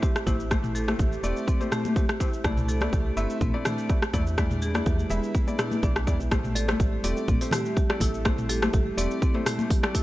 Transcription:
Already playing: analog synth pad A3 E4 G4 C5 E5
0.02 felt piano A3 G4 C5, marimba G4, kick, cabasa
0.16 cross-stick, cabasa
0.27 fm bass A1, felt piano A3 G4 C5, marimba E4, kick, high conga, low conga, cabasa
0.40 cabasa
0.51 marimba A3, felt piano A3 G4 C5, kick, cross-stick, high conga, cabasa
0.64 mid tom, cabasa
0.75 marimba A4, cabasa
0.88 felt piano A3 G4 C5, cross-stick, high conga, cabasa
0.99 fm bass A1, marimba G4, kick, low conga, cabasa
1.12 cabasa
1.23 fm bass E1, felt piano A3 G4 D5, marimba C4, cabasa
1.37 cabasa
1.48 marimba C4, kick, cabasa
1.61 felt piano A3 G4 C5, high conga, cabasa
1.72 marimba A3, cross-stick, mid tom, cabasa
1.85 high conga, cabasa
1.96 felt piano A3 G4 C5, marimba G4, kick, cabasa
2.09 cross-stick, cabasa
2.20 felt piano A3 G4 C5, marimba E4, kick, cabasa
2.33 cabasa
2.44 fm bass C2, marimba A3, felt piano A3 E4 D5, analog synth pad D4 E5, kick, cross-stick, high conga, cabasa
2.57 mid tom, cabasa
2.69 marimba A4, cabasa
2.81 felt piano A3 E4 D5, cross-stick, high conga, cabasa
2.93 fm bass C2, marimba G4, kick, cabasa
3.17 fm bass G1, felt piano A3 E4 E5, marimba C4, cabasa
3.30 cabasa
3.41 fm bass C2, marimba C4, kick, mid tom, high conga, cabasa
3.54 felt piano A3 E4 D5
3.65 marimba A3, cross-stick, mid tom, low conga, cabasa
3.78 cabasa
3.89 felt piano A3 E4 D5, marimba G4, kick, cabasa
4.02 cross-stick, cabasa
4.13 fm bass E2, felt piano A3 E4 D5, marimba E4, kick, high conga, low conga, cabasa
4.27 cabasa
4.38 felt piano G#3 E4 D5, marimba G#3, analog synth pad G#3 E4 B4, kick, cross-stick, high conga, cabasa
4.51 mid tom, cabasa
4.62 marimba G#4, cabasa
4.74 felt piano G#3 E4 D5, cross-stick, high conga, cabasa
4.86 fm bass E2, marimba G4, kick, low conga, cabasa
4.99 high conga, cabasa
5.10 fm bass E1, felt piano G#3 E4 E5, marimba B3, low conga, cabasa
5.23 cabasa
5.34 marimba B3, kick, cabasa
5.48 felt piano G#3 E4 D5, high conga, cabasa
5.59 marimba E4, cross-stick, mid tom, cabasa
5.71 high conga, cabasa
5.83 fm bass B1, felt piano G#3 E4 D5, marimba D4, kick, cabasa
5.96 marimba G#3, cross-stick, cabasa
6.07 fm bass E2, felt piano G#3 E4 D5, marimba B3, kick, cabasa
6.20 fm bass B1, cabasa
6.31 fm bass A1, analog synth pad G3 C4 E4 A4 E5, felt piano A3 G4 C5, marimba A3, kick, cross-stick, high conga, cabasa
6.44 mid tom, cabasa
6.55 marimba A4, kalimba D5, open hi-hat, cabasa
6.68 felt piano A3 G4 C5, kalimba C5, cross-stick, high conga, cabasa
6.80 fm bass A1, marimba G4, kick, cabasa
7.04 fm bass E1, felt piano A3 G4 D5, marimba C4, kalimba A4, open hi-hat, cabasa
7.17 kalimba A4, cabasa
7.28 fm bass A1, marimba C4, kick, mid tom, high conga, cabasa
7.41 felt piano A3 G4 C5, open hi-hat
7.51 marimba A3, kalimba G4, cross-stick, open hi-hat, mid tom, low conga, cabasa
7.65 kalimba G4, cabasa
7.76 marimba G4, kick, cabasa
7.90 felt piano A3 G4 D5, cross-stick, cabasa
8.00 fm bass A1, felt piano A3 G4 A4, marimba E4, kick, open hi-hat, high conga, low conga, cabasa
8.14 cabasa
8.25 felt piano A3 G4 C5, marimba A3, kick, cross-stick, high conga, cabasa
8.38 mid tom, cabasa
8.49 kalimba G4, marimba A4, open hi-hat, cabasa
8.62 felt piano A3 G4 C5, kalimba A4, cross-stick, high conga, cabasa
8.73 fm bass A1, marimba G4, kalimba A4, kick, low conga, cabasa
8.97 fm bass E1, felt piano A3 G4 D5, marimba C4, open hi-hat, cabasa
9.11 cabasa
9.22 marimba C4, kick, cabasa
9.34 felt piano A3 G4 C5, high conga
9.46 marimba A3, cross-stick, open hi-hat, mid tom, cabasa
9.59 high conga, cabasa
9.70 marimba G4, kick, open hi-hat, cabasa
9.83 felt piano A3 G4 D5, cross-stick, cabasa
9.94 felt piano A3 G4 A4, marimba E4, kick, open hi-hat, cabasa

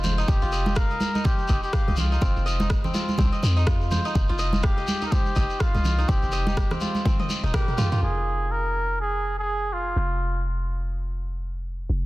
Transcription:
Already playing: 808-style bass F1, kora C4 D#4 F4 D#5
0.04 kora C5, high conga, low conga, shekere
0.18 kora D#4, shekere
0.28 808-style bass F1, muted trumpet G4, kick, shekere
0.42 808-style bass F1, kora F4, shekere
0.52 kora D#5, shekere
0.66 high conga, shekere
0.75 muted trumpet A#4, kora F5, kick, cross-stick, shekere
0.90 kora D#5, shekere
1.00 high conga, shekere
1.15 kora D#4, high conga, shekere
1.25 muted trumpet G4, kora C5, kick, high conga, low conga, shekere
1.38 shekere
1.48 808-style bass F1, kora D#5, kick, shekere
1.63 muted trumpet G4, shekere
1.73 kora F5, kick, cross-stick, shekere
1.88 808-style bass C2, kora D#5, high conga, shekere
1.96 muted trumpet F4, low conga, shekere
2.12 kora D#4, shekere
2.21 808-style bass F1, kora C4, kick, low conga, shekere
2.36 808-style bass F1, shekere
2.46 kora D#5, shekere
2.60 kora D#4, high conga, shekere
2.70 kick, cross-stick, shekere
2.84 kora C4, low conga, shekere
2.94 kora F4, high conga, shekere
3.08 high conga, shekere
3.18 808-style bass C2, kora C4, kick, high conga, low conga, shekere
3.32 kora D#5, shekere
3.43 808-style bass F2, high conga, shekere
3.57 kora D#4, shekere
3.67 kora F4, kick, cross-stick, shekere
3.81 shekere
3.91 kora C5, high conga, low conga, shekere
4.05 kora D#4, shekere
4.15 808-style bass F1, kick, shekere
4.29 808-style bass F1, kora F4, shekere
4.38 kora D#5, shekere
4.53 high conga, shekere
4.63 muted trumpet G4, kora F5, kick, cross-stick, shekere
4.77 kora D#5, shekere
4.87 high conga, shekere
5.01 kora D#4, high conga, shekere
5.06 muted trumpet A#4
5.12 muted trumpet G4, kora C5, kick, high conga, low conga, shekere
5.26 shekere
5.36 808-style bass F1, kora D#5, kick, shekere
5.50 shekere
5.60 muted trumpet F4, kora F5, kick, cross-stick, shekere
5.74 808-style bass C2, kora D#5, high conga, shekere
5.85 low conga, shekere
5.98 kora D#4, shekere
6.08 808-style bass F1, kora C4, muted trumpet G4, kick, low conga, shekere
6.22 808-style bass F1, shekere
6.32 kora D#5, shekere
6.47 kora D#4, high conga, shekere
6.57 kick, cross-stick, shekere
6.71 kora C4, cross-stick, low conga, shekere
6.80 kora F4, high conga, shekere
6.95 high conga, shekere
7.05 kora C4, kick, high tom, high conga, low conga, shekere
7.19 kora D#5, high tom, shekere
7.30 high conga, shekere
7.44 808-style bass D#1, kora D#4, mid tom, shekere
7.54 muted trumpet G4, kora A#4, kick, cross-stick, mid tom, shekere
7.68 mid tom, shekere
7.78 kora F4, mid tom, high conga, low conga, shekere
7.91 kora F4, mid tom, shekere
8.02 808-style bass F1, muted trumpet G#4
8.51 muted trumpet A#4
9.01 muted trumpet G#4
9.39 muted trumpet G#4
9.73 muted trumpet F4
9.96 808-style bass F1
11.89 808-style bass F1

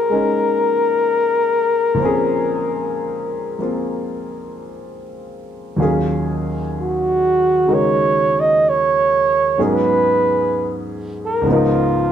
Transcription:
Already playing: grand piano A#2 F3 C4 C#4 G#4, flugelhorn A#4
0.10 grand piano G#3 C#4 D#4 A#4
1.95 grand piano A#2 F3
2.00 grand piano C4 C#4
2.05 grand piano G#4
3.59 grand piano F3 A#3 C4 F4
5.76 grand piano D#2 A#2 F#3 C#4 F5
5.82 grand piano G#4
6.80 flugelhorn F#4
7.67 grand piano C#3 G#3 D#4 F#4 A#4
7.74 flugelhorn C#5
8.40 flugelhorn D#5
8.69 flugelhorn C#5
9.58 grand piano G#2 F#3 B3 C#4 G#4
9.65 flugelhorn B4
11.25 flugelhorn A#4
11.42 grand piano C#2 G#2
11.46 grand piano F3 B3
11.51 grand piano D#4 A#4, flugelhorn F4

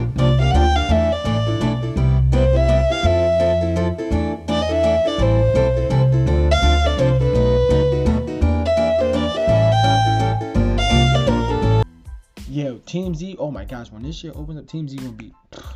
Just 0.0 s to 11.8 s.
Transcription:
0.16 upright bass C2, steel-string acoustic guitar D3 F3 A#3 D4 G4, violin D5
0.40 steel-string acoustic guitar A#3 D4 G4, violin F5
0.51 upright bass D2, steel-string acoustic guitar D3 F3 A#3 D4, violin F#5
0.55 steel-string acoustic guitar G4, violin G5
0.75 steel-string acoustic guitar A#3 D4 G4, violin F5
0.88 upright bass E2, steel-string acoustic guitar E3 A3 D4 E4 A4, violin E5
1.13 violin D5
1.24 upright bass A1, steel-string acoustic guitar E3 A3 D4 E4 A4
1.47 steel-string acoustic guitar D4 E4 A4
1.60 upright bass B1, steel-string acoustic guitar E3 A3 D4 E4 A4
1.83 steel-string acoustic guitar D4 E4 A4
1.96 upright bass C2, steel-string acoustic guitar C3 G3 B3 E4 G4
2.32 steel-string acoustic guitar C3 G3 B3 E4 G4, violin C5
2.53 steel-string acoustic guitar B3 E4 G4, violin E5
2.68 steel-string acoustic guitar C3 G3 B3 E4 G4
2.90 steel-string acoustic guitar B3 E4 G4, violin F5
3.03 upright bass F2, steel-string acoustic guitar F3 C4 E4 A4, violin E5
3.39 steel-string acoustic guitar F3 C4 E4 A4
3.61 steel-string acoustic guitar C4 E4 A4
3.76 steel-string acoustic guitar F3 C4 E4 A4
3.98 steel-string acoustic guitar C4 E4 A4
4.11 upright bass E2, steel-string acoustic guitar E3 A3 D4 E4 A4
4.48 steel-string acoustic guitar E3 A3 D4 E4 A4, violin D5
4.62 violin D#5
4.69 steel-string acoustic guitar D4 E4 A4, violin E5
4.83 steel-string acoustic guitar E3 A3 D4 E4 A4
5.05 steel-string acoustic guitar D4 E4 A4, violin D5
5.18 upright bass A1, steel-string acoustic guitar E3 G3 C4 E4 A4, violin C5
5.54 upright bass B1, steel-string acoustic guitar E3 G3 C4 E4 A4
5.76 steel-string acoustic guitar C4 E4 A4
5.90 upright bass C2, steel-string acoustic guitar E3 G3 C4 E4 A4
6.12 steel-string acoustic guitar C4 E4 A4
6.26 upright bass D2, steel-string acoustic guitar D3 F3 C4 D4 A4
6.52 violin F5
6.62 upright bass D2, steel-string acoustic guitar D3 F3 C4 D4 A4
6.84 steel-string acoustic guitar C4 D4 A4, violin D5
6.97 upright bass C2, steel-string acoustic guitar D3 F3 C4 D4 A4
7.01 violin C5
7.20 steel-string acoustic guitar C4 D4 A4, violin B4
7.33 upright bass B1, steel-string acoustic guitar B2 F#3 A3 D#4 F#4
7.69 upright bass C#2, steel-string acoustic guitar B2 F#3 A3 D#4 F#4
7.92 steel-string acoustic guitar A3 D#4 F#4
8.05 upright bass D#2, steel-string acoustic guitar B2 F#3 A3 D#4 F#4
8.27 steel-string acoustic guitar A3 D#4 F#4
8.41 upright bass E2, steel-string acoustic guitar E3 A#3 D4 G4
8.66 violin E5
8.77 steel-string acoustic guitar E3 A#3 D4 G4
8.98 steel-string acoustic guitar A#3 D4 G4, violin C5
9.13 steel-string acoustic guitar E3 A#3 D4 G4, violin D5
9.34 steel-string acoustic guitar A#3 D4 G4, violin E5
9.47 upright bass A1, steel-string acoustic guitar E3 G3 C#4 E4 A4
9.72 violin G5
9.83 steel-string acoustic guitar E3 G3 C#4 E4 A4
10.05 steel-string acoustic guitar C#4 E4 A4
10.19 steel-string acoustic guitar E3 G3 C#4 E4 A4
10.41 steel-string acoustic guitar C#4 E4 A4
10.54 upright bass G1, steel-string acoustic guitar D3 F3 A#3 D4 G4
10.79 violin F5
10.90 upright bass C2, steel-string acoustic guitar D3 F3 A#3 D4 G4
11.12 steel-string acoustic guitar A#3 D4 G4, violin D5
11.26 upright bass A#1, steel-string acoustic guitar D3 F3 A#3 D4 G4, violin A#4
11.48 steel-string acoustic guitar A#3 D4 G4, violin A4
11.62 upright bass A1, steel-string acoustic guitar E3 G3 C#4 E4 A4

